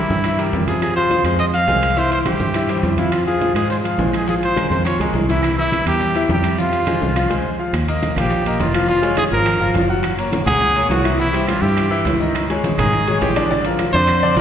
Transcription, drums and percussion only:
0.10 high conga, maracas
0.24 high bongo, high conga, high timbale, claves, maracas
0.39 high bongo, high conga, high timbale, maracas
0.53 high bongo, low bongo, high conga, low timbale, maracas
0.68 high bongo, high conga, high timbale, maracas
0.82 high bongo, high conga, high timbale, claves, maracas
0.97 high conga, maracas
1.10 high bongo, high conga, high timbale, low timbale, maracas
1.25 high conga, high timbale, claves, maracas
1.39 high bongo, high conga, maracas
1.54 high conga, high timbale, maracas
1.68 high bongo, low bongo, high conga, low timbale, maracas
1.83 high timbale, claves, maracas
1.97 high bongo, high conga, maracas
2.11 high bongo, high conga, high timbale, maracas
2.25 high bongo, high conga, high timbale, low timbale, claves, maracas
2.40 high conga, maracas
2.54 high bongo, high conga, high timbale, claves, maracas
2.69 high bongo, high conga, high timbale, maracas
2.83 high bongo, low bongo, high conga, low timbale, maracas
2.97 high bongo, high conga, high timbale, maracas
3.12 high bongo, high conga, high timbale, claves, maracas
3.26 high conga, maracas
3.41 high bongo, high conga, high timbale, low timbale, maracas
3.55 high conga, high timbale, claves, maracas
3.70 high bongo, high conga, maracas
3.84 high conga, high timbale, maracas
3.99 high bongo, low bongo, high conga, low timbale, maracas
4.13 high timbale, claves, maracas
4.28 high bongo, high conga, maracas
4.42 high bongo, high conga, high timbale, maracas
4.56 high bongo, high conga, high timbale, low timbale, claves, maracas
4.71 high conga, maracas
4.85 high bongo, high conga, high timbale, claves, maracas
4.99 high bongo, high conga, high timbale, maracas
5.14 high bongo, low bongo, high conga, low timbale, maracas
5.28 high bongo, high conga, high timbale, maracas
5.43 high bongo, high conga, high timbale, claves, maracas
5.58 high conga, maracas
5.72 high bongo, high conga, high timbale, low timbale, maracas
5.86 high conga, high timbale, claves, maracas
6.01 high bongo, high conga, maracas
6.15 high conga, high timbale, maracas
6.29 high bongo, low bongo, high conga, low timbale, maracas
6.44 high timbale, claves, maracas
6.58 high bongo, high conga, maracas
6.73 high bongo, high conga, high timbale, maracas
6.87 high bongo, high conga, high timbale, low timbale, claves, maracas
7.02 high conga, maracas
7.16 high bongo, high conga, high timbale, claves, maracas
7.31 high conga, high timbale, maracas
7.73 high bongo, high conga, high timbale, claves, maracas
7.88 high bongo, high conga, high timbale
8.02 high bongo, high conga, high timbale, low timbale, maracas
8.16 high bongo, high conga, low conga, high timbale, claves, maracas
8.31 high bongo, high conga, maracas
8.45 high bongo, high conga, high timbale, maracas
8.60 high bongo, low bongo, high conga, high timbale, low timbale, maracas
8.74 high conga, high timbale, claves, maracas
8.88 high bongo, high conga, maracas
9.03 high conga, high timbale
9.17 high bongo, high conga, high timbale, low timbale, claves, maracas
9.31 high bongo, high conga, maracas
9.46 high bongo, high conga, high timbale, claves, maracas
9.60 high bongo, high conga, maracas
9.74 high bongo, low bongo, high conga, high timbale, low timbale, maracas
9.89 high bongo, maracas
10.03 high bongo, high conga, high timbale, claves, maracas
10.18 high bongo, high conga, high timbale
10.32 high bongo, high conga, high timbale, low timbale, maracas
10.46 high bongo, high conga, low conga, high timbale, claves, maracas
10.61 high bongo, high conga, maracas
10.76 high bongo, high conga, high timbale
10.90 high bongo, low bongo, high conga, high timbale, low timbale, maracas
11.04 high conga, high timbale, claves, maracas
11.19 high bongo, high conga, maracas
11.34 high conga, high timbale
11.48 high bongo, high conga, high timbale, low timbale, claves, maracas
11.63 high bongo, high conga, maracas
11.77 high bongo, high conga, high timbale, claves, maracas
11.91 high bongo, high conga
12.05 high bongo, low bongo, high conga, high timbale, low timbale, maracas
12.20 high bongo, maracas
12.35 high bongo, high conga, high timbale, claves, maracas
12.49 high bongo, high conga, high timbale
12.64 high bongo, high conga, high timbale, low timbale, maracas
12.78 high bongo, high conga, low conga, high timbale, claves, maracas
12.93 high bongo, high conga, maracas
13.07 high bongo, high conga, high timbale, maracas
13.21 high bongo, low bongo, high conga, high timbale, low timbale, maracas
13.36 high conga, high timbale, claves, maracas
13.50 high bongo, high conga, maracas
13.64 high conga, high timbale, maracas
13.79 high bongo, high conga, high timbale, low timbale, claves, maracas
13.93 high bongo, high conga, maracas
14.07 high bongo, high conga, high timbale, claves, maracas
14.22 high bongo, high conga
14.36 high bongo, low bongo, high conga, high timbale, low timbale, maracas

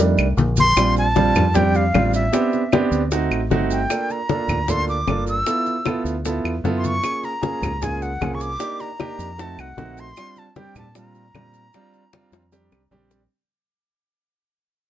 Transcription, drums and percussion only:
0.18 high conga, claves, maracas
0.37 cowbell, high conga, maracas
0.57 high conga, maracas
0.76 high bongo, high conga, claves, maracas
0.96 high bongo, high conga, maracas
1.16 high bongo, high conga, maracas
1.35 high conga, low conga, claves, maracas
1.55 high bongo, high conga, low conga, maracas
1.75 high bongo, high conga, maracas
1.94 high bongo, low bongo, high conga, claves, maracas
2.14 high bongo, maracas
2.33 high bongo, high conga, maracas
2.53 high bongo, high conga, maracas
2.72 high bongo, high conga, claves, maracas
2.92 maracas
3.11 high bongo, high conga, maracas
3.31 high bongo, high conga, claves, maracas
3.51 high bongo, low bongo, high conga, maracas
3.71 high bongo, maracas
3.90 high bongo, high conga, claves, maracas
4.10 high bongo, high conga, maracas
4.29 high bongo, high conga, maracas
4.49 high conga, low conga, claves, maracas
4.68 high bongo, high conga, low conga, maracas
4.88 high bongo, high conga, maracas
5.08 high bongo, low bongo, high conga, claves, maracas
5.27 high bongo, maracas
5.46 high bongo, high conga, maracas
5.66 high bongo, high conga, maracas
5.85 high bongo, high conga, claves, maracas
6.06 high conga, maracas
6.25 high bongo, high conga, maracas
6.45 high bongo, high conga, claves, maracas
6.65 high bongo, low bongo, high conga, maracas
6.84 high bongo, high conga, maracas
7.04 high bongo, high conga, claves, maracas
7.23 high bongo, high conga, maracas
7.43 high bongo, high conga, maracas
7.63 high conga, low conga, claves, maracas
7.82 high bongo, high conga, low conga, maracas
8.02 high bongo, high conga, maracas
8.21 high bongo, low bongo, high conga, claves, maracas
8.40 high bongo, maracas
8.60 high bongo, high conga, maracas
8.80 high bongo, high conga, maracas
9.00 high bongo, high conga, claves, maracas
9.19 high conga, maracas
9.39 high bongo, high conga, maracas
9.59 high bongo, high conga, claves, maracas
9.78 high bongo, low bongo, high conga, maracas
9.97 high bongo, maracas
10.17 high bongo, high conga, claves, maracas
10.36 high bongo, high conga, maracas
10.56 high bongo, high conga, maracas
10.75 high conga, low conga, claves, maracas
10.95 high bongo, maracas
11.15 high bongo, high conga, maracas
11.34 high bongo, low bongo, high conga, claves, maracas
11.54 high bongo, maracas
11.73 high bongo, high conga, maracas
11.93 high bongo, high conga, maracas
12.13 high bongo, high conga, claves, maracas
12.33 high bongo, high conga, maracas
12.52 low bongo, high conga, maracas
12.72 low bongo, high conga, claves, maracas
12.91 low bongo, high conga, maracas
13.11 low bongo, maracas

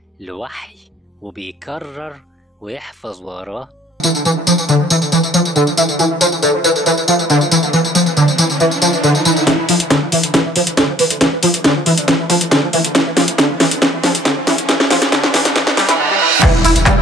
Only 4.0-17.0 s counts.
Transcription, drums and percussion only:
4.03 tambourine
4.15 tambourine
4.25 tambourine
4.47 tambourine
4.58 tambourine
4.69 tambourine
4.90 tambourine
5.02 tambourine
5.12 tambourine
5.23 tambourine
5.34 tambourine
5.45 tambourine
5.56 tambourine
5.67 tambourine
5.77 tambourine
5.89 tambourine
5.99 tambourine
6.21 tambourine
6.32 tambourine
6.42 tambourine
6.64 tambourine
6.76 tambourine
6.86 tambourine
6.97 tambourine
7.08 tambourine
7.19 tambourine
7.30 tambourine
7.41 tambourine
7.51 tambourine
7.63 tambourine
7.73 tambourine
7.85 tambourine
7.95 tambourine
8.06 tambourine
8.17 tambourine
8.28 tambourine
8.38 tambourine
8.50 tambourine
8.60 tambourine
8.71 tambourine
8.82 tambourine
8.93 tambourine
9.03 tambourine
9.15 tambourine
9.25 tambourine
9.36 tambourine
9.47 kick, snare, closed hi-hat
9.69 open hi-hat
9.80 closed hi-hat
9.90 kick, snare, closed hi-hat
10.12 open hi-hat
10.23 closed hi-hat
10.34 kick, snare, closed hi-hat
10.56 open hi-hat
10.67 closed hi-hat
10.77 kick, snare, closed hi-hat
10.99 open hi-hat
11.10 closed hi-hat
11.21 kick, snare, closed hi-hat
11.43 open hi-hat
11.54 closed hi-hat
11.64 kick, snare, closed hi-hat
11.86 open hi-hat
11.98 closed hi-hat
12.08 kick, snare, closed hi-hat
12.30 kick, open hi-hat
12.41 closed hi-hat
12.51 kick, snare, closed hi-hat
12.73 open hi-hat
12.84 closed hi-hat
12.95 kick, snare, closed hi-hat
13.17 snare, open hi-hat
13.28 closed hi-hat
13.38 kick, snare, closed hi-hat
13.60 snare, open hi-hat
13.71 closed hi-hat
13.82 kick, snare, closed hi-hat
14.04 snare, open hi-hat
14.15 closed hi-hat
14.25 kick, snare, closed hi-hat
14.47 snare, open hi-hat
14.58 closed hi-hat
14.69 kick, snare, closed hi-hat
14.80 snare
14.90 snare, open hi-hat
15.02 snare, closed hi-hat
15.12 kick, snare, closed hi-hat
15.23 snare
15.34 snare, open hi-hat
15.45 snare, closed hi-hat
15.56 kick, snare, closed hi-hat
15.67 snare
15.77 kick, snare, open hi-hat
15.89 snare, closed hi-hat
16.43 kick, clap, closed hi-hat, crash, tambourine
16.64 open hi-hat, tambourine
16.76 closed hi-hat, tambourine
16.86 kick, clap, closed hi-hat, tambourine

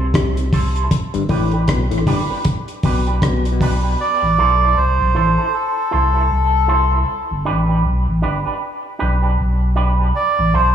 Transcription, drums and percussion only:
0.14 kick, cross-stick, closed hi-hat
0.37 closed hi-hat
0.53 kick, open hi-hat
0.76 closed hi-hat
0.91 kick, closed hi-hat
1.14 closed hi-hat
1.29 kick, open hi-hat
1.52 closed hi-hat
1.68 kick, cross-stick, closed hi-hat
1.91 closed hi-hat
2.07 kick, open hi-hat
2.45 kick, closed hi-hat
2.68 closed hi-hat
2.83 kick, open hi-hat
3.07 closed hi-hat
3.22 kick, cross-stick, closed hi-hat
3.45 closed hi-hat
3.61 kick, open hi-hat

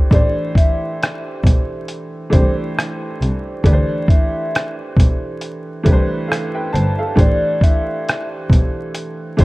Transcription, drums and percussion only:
0.11 kick, closed hi-hat
0.55 kick, closed hi-hat
1.03 cross-stick, closed hi-hat
1.44 kick, closed hi-hat
1.88 closed hi-hat
2.33 kick, closed hi-hat
2.79 cross-stick, closed hi-hat
3.22 closed hi-hat
3.64 kick, closed hi-hat
4.08 kick, closed hi-hat
4.55 cross-stick, closed hi-hat
4.97 kick, closed hi-hat
5.41 closed hi-hat
5.86 kick, closed hi-hat
6.32 cross-stick, closed hi-hat
6.75 closed hi-hat
7.17 kick, closed hi-hat
7.61 kick, closed hi-hat
8.09 cross-stick, closed hi-hat
8.50 kick, closed hi-hat
8.95 closed hi-hat
9.39 kick, closed hi-hat

